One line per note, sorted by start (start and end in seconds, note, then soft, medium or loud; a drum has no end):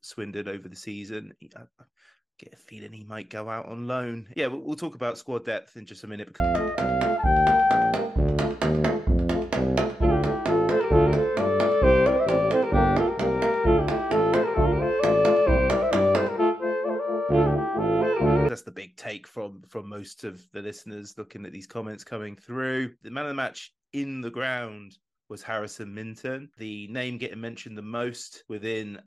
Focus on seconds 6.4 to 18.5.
6.40 6.59 F2 loud
6.40 6.56 F5 loud
6.44 davul high soft
6.55 6.67 A3 medium
6.55 6.67 F4 medium
6.55 6.77 D#5 medium
6.55 davul high soft
6.68 davul high soft
6.77 7.05 C2 medium
6.77 7.15 F5 loud
6.77 davul high medium
6.89 davul high soft
7.01 7.12 A3 medium
7.01 7.12 F4 medium
7.01 davul high medium
7.19 7.25 A5 medium
7.24 7.50 D#2 loud
7.24 7.94 G5 loud
7.24 davul low medium
7.36 davul high soft
7.47 7.59 A#3 medium
7.47 7.57 G4 medium
7.47 davul high medium
7.60 davul high soft
7.70 7.96 A#1 medium
7.70 davul high medium
7.82 davul high soft
7.94 8.05 A#3 medium
7.94 8.04 G4 medium
7.94 davul high medium
8.16 8.43 D2 loud
8.16 davul low medium
8.29 davul high soft
8.39 8.51 A3 medium
8.39 8.48 F4 medium
8.39 davul high medium
8.51 davul high soft
8.62 8.88 D#2 loud
8.62 davul high medium
8.75 davul high soft
8.84 8.96 A3 medium
8.84 8.95 F4 medium
8.84 davul high medium
9.07 9.34 F2 loud
9.07 davul low loud
9.19 davul high soft
9.29 9.42 A3 medium
9.29 9.41 F4 medium
9.29 davul high medium
9.42 davul high soft
9.53 9.80 C2 loud
9.53 davul high medium
9.78 9.88 A3 medium
9.78 9.87 F4 medium
9.78 davul high medium
9.90 davul high soft
10.00 10.27 D2 loud
10.00 10.11 A3 medium
10.00 10.03 E4 medium
10.00 10.11 F4 medium
10.00 10.07 F4 medium
10.00 10.06 A4 loud
10.00 davul low medium
10.06 10.16 F4 medium
10.06 10.13 A4 loud
10.12 10.23 E4 medium
10.12 10.23 G4 medium
10.24 10.34 A3 medium
10.24 10.45 E4 medium
10.24 10.34 F4 medium
10.24 10.46 G4 medium
10.24 davul high medium
10.46 10.71 A1 medium
10.46 10.55 A3 medium
10.46 10.72 F4 medium
10.46 10.57 F4 medium
10.46 10.72 A4 loud
10.46 davul high medium
10.68 10.77 A3 medium
10.68 10.78 F4 medium
10.68 10.85 A4 medium
10.68 10.82 C5 loud
10.68 davul high medium
10.80 10.95 G4 medium
10.80 10.94 A#4 medium
10.80 davul high soft
10.90 11.16 D2 loud
10.90 11.00 A3 medium
10.90 11.01 F4 medium
10.90 11.09 F4 medium
10.90 11.08 A4 loud
10.90 davul low medium
11.06 11.16 G4 medium
11.06 11.16 A#4 medium
11.13 11.23 A3 medium
11.13 11.23 F4 medium
11.13 11.39 A4 medium
11.13 11.40 C5 medium
11.13 davul high medium
11.36 11.62 G2 medium
11.36 11.45 A3 medium
11.36 11.46 F4 medium
11.36 11.84 A4 medium
11.36 11.84 D5 loud
11.36 davul high medium
11.58 11.68 A3 medium
11.58 11.69 F4 medium
11.58 davul high medium
11.72 davul high soft
11.82 12.07 C2 loud
11.82 11.92 C4 medium
11.82 11.92 E4 medium
11.82 12.07 G4 loud
11.82 12.08 C5 loud
11.82 davul low medium
12.06 12.16 C4 medium
12.06 12.16 E4 medium
12.06 12.17 A#4 medium
12.06 12.21 D5 loud
12.06 davul high medium
12.16 12.27 C5 medium
12.20 12.30 E5 medium
12.26 12.52 A1 loud
12.26 12.37 C4 medium
12.26 12.37 E4 medium
12.26 12.50 G4 medium
12.26 12.52 D5 loud
12.26 davul high medium
12.51 12.61 C4 medium
12.51 12.61 E4 medium
12.51 12.64 A4 medium
12.51 12.65 C5 medium
12.51 davul high medium
12.63 12.72 G4 medium
12.63 12.74 A#4 medium
12.63 davul high soft
12.71 12.97 G1 loud
12.71 12.83 A#3 medium
12.71 12.98 D4 medium
12.71 12.99 G4 loud
12.71 12.84 G4 medium
12.71 davul low medium
12.97 13.06 A#3 medium
12.97 13.10 F4 medium
12.97 13.07 G4 medium
12.97 13.10 A4 medium
12.97 davul high medium
13.08 13.18 G4 medium
13.08 13.20 A#4 medium
13.18 13.43 C2 medium
13.18 13.29 A#3 medium
13.18 13.66 G4 medium
13.18 13.29 G4 medium
13.18 13.69 A#4 loud
13.18 davul high medium
13.42 13.51 A#3 medium
13.42 13.51 G4 medium
13.42 davul high medium
13.54 davul high soft
13.64 13.89 D2 loud
13.64 13.74 A3 medium
13.64 13.80 F4 medium
13.64 13.74 F4 medium
13.64 13.80 A4 loud
13.64 davul low medium
13.78 13.89 E4 medium
13.78 13.89 G4 medium
13.86 13.97 A3 medium
13.86 13.96 F4 medium
13.86 14.14 G4 medium
13.86 davul high medium
13.90 14.15 E4 medium
14.10 14.36 A1 medium
14.10 14.20 A3 medium
14.10 14.19 F4 medium
14.10 14.38 F4 medium
14.10 14.35 A4 loud
14.10 davul high medium
14.32 14.42 A3 medium
14.32 14.42 F4 medium
14.32 14.45 C5 loud
14.32 davul high medium
14.37 14.49 A4 medium
14.44 14.61 G4 medium
14.44 14.56 A#4 medium
14.54 14.82 D2 loud
14.54 14.65 A3 medium
14.54 14.66 F4 medium
14.54 14.67 A4 loud
14.54 davul low medium
14.59 14.74 F4 medium
14.66 14.81 A#4 medium
14.73 14.83 G4 medium
14.79 14.88 A3 medium
14.79 14.88 F4 medium
14.79 15.02 A4 medium
14.79 15.01 C5 medium
15.00 15.28 A1 loud
15.00 15.12 A3 medium
15.00 15.12 F4 medium
15.00 15.48 A4 medium
15.00 15.49 D5 loud
15.00 davul high medium
15.24 15.33 A3 medium
15.24 15.35 F4 medium
15.24 davul high medium
15.37 davul high soft
15.46 15.72 C2 loud
15.46 15.57 G3 medium
15.46 15.56 E4 medium
15.46 15.72 G4 medium
15.46 15.71 C5 loud
15.46 davul low loud
15.69 15.81 G3 medium
15.69 15.79 E4 medium
15.69 15.83 A#4 medium
15.69 15.84 D5 medium
15.69 davul high medium
15.82 15.93 C5 medium
15.82 15.93 E5 medium
15.91 16.18 G2 loud
15.91 16.03 G3 medium
15.91 16.00 E4 medium
15.91 16.16 G4 medium
15.91 16.18 D5 loud
15.91 davul high medium
16.14 16.27 G3 medium
16.14 16.24 E4 medium
16.14 16.29 A4 medium
16.14 16.30 C5 medium
16.14 davul high medium
16.27 16.37 G4 medium
16.27 16.37 A#4 medium
16.27 davul high soft
16.37 16.48 A3 medium
16.37 16.46 F4 medium
16.37 16.49 F4 medium
16.37 16.49 A4 loud
16.61 16.71 A3 medium
16.61 16.70 F4 medium
16.61 16.83 A4 medium
16.61 16.86 C5 medium
16.83 16.94 A3 medium
16.83 16.93 F4 medium
16.83 16.90 A4 medium
16.83 16.91 D5 medium
16.90 16.96 A4 medium
16.90 17.01 C5 medium
16.95 17.28 A#4 medium
16.99 17.30 D5 medium
17.07 17.18 A3 medium
17.07 17.16 F4 medium
17.29 17.54 D2 loud
17.29 17.40 A3 medium
17.29 17.39 F4 medium
17.29 17.45 F4 medium
17.36 17.48 A4 loud
17.44 17.53 E4 medium
17.44 17.55 G4 medium
17.52 17.62 A3 medium
17.52 17.80 E4 medium
17.52 17.61 F4 medium
17.56 17.80 G4 medium
17.73 18.01 A1 loud
17.73 17.84 A3 medium
17.73 17.83 F4 medium
17.78 18.04 F4 medium
17.78 18.03 A4 medium
17.97 18.07 A3 medium
17.97 18.06 F4 medium
18.02 18.17 A4 medium
18.02 18.15 C5 medium
18.14 18.27 G4 medium
18.14 18.26 A#4 medium
18.19 18.45 D2 loud
18.19 18.30 A3 medium
18.19 18.28 F4 medium
18.25 18.38 F4 medium
18.25 18.37 A4 loud
18.36 18.46 G4 medium
18.36 18.49 A#4 medium
18.43 18.49 A3 medium
18.43 18.49 F4 medium
18.43 18.49 A4 medium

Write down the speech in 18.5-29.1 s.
that's the big take from from most of the listeners looking at these comments coming through. The man of the match in the ground was Harrison Minton, The name getting mentioned the most within